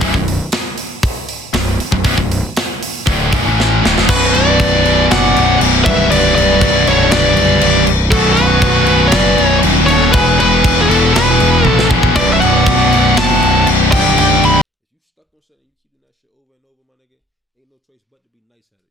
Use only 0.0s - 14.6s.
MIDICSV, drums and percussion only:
0, 0, Header, 1, 2, 480
1, 0, Start_track
1, 0, Key_signature, 2, "minor"
1, 0, Tempo, 505902
1, 16, Time_signature, 4, 2, 24, 8
1, 13867, End_track
2, 0, Start_track
2, 0, Title_t, "Drums"
2, 13, Note_on_c, 9, 36, 99
2, 13, Note_on_c, 9, 46, 77
2, 107, Note_off_c, 9, 36, 0
2, 108, Note_off_c, 9, 46, 0
2, 133, Note_on_c, 9, 36, 74
2, 228, Note_off_c, 9, 36, 0
2, 265, Note_on_c, 9, 46, 50
2, 360, Note_off_c, 9, 46, 0
2, 495, Note_on_c, 9, 46, 67
2, 502, Note_on_c, 9, 38, 109
2, 590, Note_off_c, 9, 46, 0
2, 597, Note_off_c, 9, 38, 0
2, 736, Note_on_c, 9, 46, 56
2, 831, Note_off_c, 9, 46, 0
2, 979, Note_on_c, 9, 36, 104
2, 983, Note_on_c, 9, 46, 71
2, 1074, Note_off_c, 9, 36, 0
2, 1077, Note_off_c, 9, 46, 0
2, 1220, Note_on_c, 9, 46, 54
2, 1315, Note_off_c, 9, 46, 0
2, 1459, Note_on_c, 9, 46, 76
2, 1466, Note_on_c, 9, 38, 107
2, 1554, Note_off_c, 9, 46, 0
2, 1561, Note_off_c, 9, 38, 0
2, 1710, Note_on_c, 9, 46, 54
2, 1805, Note_off_c, 9, 46, 0
2, 1823, Note_on_c, 9, 36, 89
2, 1918, Note_off_c, 9, 36, 0
2, 1940, Note_on_c, 9, 46, 77
2, 1941, Note_on_c, 9, 36, 97
2, 2034, Note_off_c, 9, 46, 0
2, 2036, Note_off_c, 9, 36, 0
2, 2065, Note_on_c, 9, 36, 79
2, 2160, Note_off_c, 9, 36, 0
2, 2197, Note_on_c, 9, 46, 55
2, 2291, Note_off_c, 9, 46, 0
2, 2434, Note_on_c, 9, 46, 76
2, 2441, Note_on_c, 9, 38, 108
2, 2529, Note_off_c, 9, 46, 0
2, 2536, Note_off_c, 9, 38, 0
2, 2681, Note_on_c, 9, 46, 62
2, 2776, Note_off_c, 9, 46, 0
2, 2912, Note_on_c, 9, 36, 101
2, 2924, Note_on_c, 9, 46, 80
2, 3007, Note_off_c, 9, 36, 0
2, 3019, Note_off_c, 9, 46, 0
2, 3156, Note_on_c, 9, 36, 106
2, 3166, Note_on_c, 9, 46, 58
2, 3251, Note_off_c, 9, 36, 0
2, 3261, Note_off_c, 9, 46, 0
2, 3416, Note_on_c, 9, 38, 60
2, 3511, Note_off_c, 9, 38, 0
2, 3658, Note_on_c, 9, 38, 91
2, 3753, Note_off_c, 9, 38, 0
2, 3774, Note_on_c, 9, 38, 85
2, 3869, Note_off_c, 9, 38, 0
2, 3880, Note_on_c, 9, 36, 118
2, 3887, Note_on_c, 9, 49, 127
2, 3887, Note_on_c, 9, 57, 85
2, 3974, Note_off_c, 9, 36, 0
2, 3982, Note_off_c, 9, 49, 0
2, 3982, Note_off_c, 9, 57, 0
2, 4123, Note_on_c, 9, 57, 61
2, 4218, Note_off_c, 9, 57, 0
2, 4362, Note_on_c, 9, 36, 83
2, 4373, Note_on_c, 9, 57, 78
2, 4457, Note_off_c, 9, 36, 0
2, 4467, Note_off_c, 9, 57, 0
2, 4606, Note_on_c, 9, 57, 61
2, 4701, Note_off_c, 9, 57, 0
2, 4848, Note_on_c, 9, 57, 81
2, 4854, Note_on_c, 9, 38, 113
2, 4942, Note_off_c, 9, 57, 0
2, 4949, Note_off_c, 9, 38, 0
2, 5090, Note_on_c, 9, 57, 62
2, 5185, Note_off_c, 9, 57, 0
2, 5324, Note_on_c, 9, 57, 83
2, 5419, Note_off_c, 9, 57, 0
2, 5560, Note_on_c, 9, 36, 114
2, 5565, Note_on_c, 9, 57, 66
2, 5655, Note_off_c, 9, 36, 0
2, 5660, Note_off_c, 9, 57, 0
2, 5801, Note_on_c, 9, 57, 92
2, 5896, Note_off_c, 9, 57, 0
2, 6049, Note_on_c, 9, 57, 64
2, 6143, Note_off_c, 9, 57, 0
2, 6276, Note_on_c, 9, 36, 87
2, 6284, Note_on_c, 9, 57, 88
2, 6371, Note_off_c, 9, 36, 0
2, 6379, Note_off_c, 9, 57, 0
2, 6520, Note_on_c, 9, 57, 68
2, 6615, Note_off_c, 9, 57, 0
2, 6749, Note_on_c, 9, 57, 84
2, 6756, Note_on_c, 9, 38, 114
2, 6844, Note_off_c, 9, 57, 0
2, 6851, Note_off_c, 9, 38, 0
2, 6989, Note_on_c, 9, 57, 67
2, 7084, Note_off_c, 9, 57, 0
2, 7224, Note_on_c, 9, 57, 88
2, 7319, Note_off_c, 9, 57, 0
2, 7465, Note_on_c, 9, 57, 69
2, 7560, Note_off_c, 9, 57, 0
2, 7702, Note_on_c, 9, 36, 123
2, 7707, Note_on_c, 9, 57, 86
2, 7796, Note_off_c, 9, 36, 0
2, 7802, Note_off_c, 9, 57, 0
2, 7940, Note_on_c, 9, 57, 56
2, 8035, Note_off_c, 9, 57, 0
2, 8178, Note_on_c, 9, 36, 84
2, 8182, Note_on_c, 9, 57, 80
2, 8273, Note_off_c, 9, 36, 0
2, 8277, Note_off_c, 9, 57, 0
2, 8411, Note_on_c, 9, 57, 62
2, 8506, Note_off_c, 9, 57, 0
2, 8649, Note_on_c, 9, 57, 86
2, 8655, Note_on_c, 9, 38, 117
2, 8744, Note_off_c, 9, 57, 0
2, 8750, Note_off_c, 9, 38, 0
2, 8900, Note_on_c, 9, 57, 62
2, 8995, Note_off_c, 9, 57, 0
2, 9135, Note_on_c, 9, 57, 80
2, 9230, Note_off_c, 9, 57, 0
2, 9376, Note_on_c, 9, 57, 65
2, 9471, Note_off_c, 9, 57, 0
2, 9613, Note_on_c, 9, 57, 88
2, 9620, Note_on_c, 9, 36, 118
2, 9708, Note_off_c, 9, 57, 0
2, 9714, Note_off_c, 9, 36, 0
2, 9866, Note_on_c, 9, 57, 65
2, 9961, Note_off_c, 9, 57, 0
2, 10099, Note_on_c, 9, 36, 91
2, 10102, Note_on_c, 9, 57, 89
2, 10194, Note_off_c, 9, 36, 0
2, 10197, Note_off_c, 9, 57, 0
2, 10352, Note_on_c, 9, 57, 70
2, 10446, Note_off_c, 9, 57, 0
2, 10585, Note_on_c, 9, 57, 86
2, 10591, Note_on_c, 9, 38, 108
2, 10680, Note_off_c, 9, 57, 0
2, 10686, Note_off_c, 9, 38, 0
2, 10817, Note_on_c, 9, 57, 65
2, 10912, Note_off_c, 9, 57, 0
2, 11050, Note_on_c, 9, 48, 66
2, 11145, Note_off_c, 9, 48, 0
2, 11186, Note_on_c, 9, 38, 72
2, 11280, Note_off_c, 9, 38, 0
2, 11297, Note_on_c, 9, 36, 97
2, 11392, Note_off_c, 9, 36, 0
2, 11416, Note_on_c, 9, 36, 81
2, 11511, Note_off_c, 9, 36, 0
2, 11534, Note_on_c, 9, 57, 89
2, 11535, Note_on_c, 9, 36, 102
2, 11629, Note_off_c, 9, 57, 0
2, 11630, Note_off_c, 9, 36, 0
2, 11782, Note_on_c, 9, 57, 64
2, 11877, Note_off_c, 9, 57, 0
2, 12017, Note_on_c, 9, 36, 92
2, 12027, Note_on_c, 9, 57, 78
2, 12112, Note_off_c, 9, 36, 0
2, 12122, Note_off_c, 9, 57, 0
2, 12264, Note_on_c, 9, 57, 62
2, 12359, Note_off_c, 9, 57, 0
2, 12494, Note_on_c, 9, 57, 85
2, 12501, Note_on_c, 9, 38, 110
2, 12589, Note_off_c, 9, 57, 0
2, 12595, Note_off_c, 9, 38, 0
2, 12738, Note_on_c, 9, 57, 59
2, 12833, Note_off_c, 9, 57, 0
2, 12969, Note_on_c, 9, 57, 82
2, 13064, Note_off_c, 9, 57, 0
2, 13207, Note_on_c, 9, 57, 110
2, 13211, Note_on_c, 9, 36, 113
2, 13302, Note_off_c, 9, 57, 0
2, 13306, Note_off_c, 9, 36, 0
2, 13452, Note_on_c, 9, 57, 89
2, 13546, Note_off_c, 9, 57, 0
2, 13696, Note_on_c, 9, 57, 63
2, 13791, Note_off_c, 9, 57, 0
2, 13867, End_track
0, 0, End_of_file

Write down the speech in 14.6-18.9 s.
if you stuck on something, you keep doing that shit over and over, my nigga. Ain't no choice but to be nice at it.